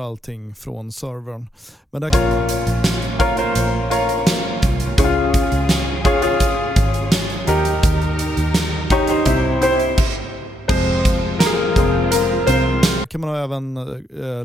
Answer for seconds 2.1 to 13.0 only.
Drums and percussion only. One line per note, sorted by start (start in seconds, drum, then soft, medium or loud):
2.13 kick medium
2.13 closed hi-hat medium
2.31 closed hi-hat soft
2.49 closed hi-hat medium
2.67 closed hi-hat soft
2.84 snare loud
2.84 closed hi-hat medium
3.02 closed hi-hat soft
3.20 kick medium
3.20 closed hi-hat soft
3.37 closed hi-hat medium
3.55 closed hi-hat medium
3.91 closed hi-hat medium
4.09 closed hi-hat soft
4.27 snare loud
4.27 closed hi-hat medium
4.62 kick medium
4.62 closed hi-hat medium
4.80 closed hi-hat medium
4.98 kick loud
4.98 closed hi-hat medium
5.34 kick medium
5.34 closed hi-hat medium
5.52 closed hi-hat soft
5.69 snare medium
5.69 closed hi-hat medium
6.05 kick medium
6.05 closed hi-hat medium
6.22 closed hi-hat medium
6.40 kick medium
6.40 closed hi-hat medium
6.76 kick medium
6.76 closed hi-hat medium
6.94 closed hi-hat soft
7.12 snare loud
7.12 closed hi-hat medium
7.30 closed hi-hat soft
7.47 closed hi-hat medium
7.65 closed hi-hat medium
7.83 kick loud
7.83 closed hi-hat medium
8.01 closed hi-hat soft
8.19 closed hi-hat medium
8.37 closed hi-hat soft
8.54 snare loud
8.54 closed hi-hat medium
8.90 kick medium
8.90 closed hi-hat medium
9.07 closed hi-hat medium
9.25 kick medium
9.25 closed hi-hat medium
9.62 closed hi-hat medium
9.80 closed hi-hat soft
9.98 kick medium
9.98 crash medium
10.69 kick loud
10.69 crash medium
11.05 kick medium
11.05 closed hi-hat medium
11.40 snare loud
11.40 closed hi-hat medium
11.76 kick medium
11.76 closed hi-hat soft
12.12 closed hi-hat loud
12.47 closed hi-hat medium
12.83 snare loud
12.83 closed hi-hat medium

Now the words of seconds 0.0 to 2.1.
allting från servern. Men där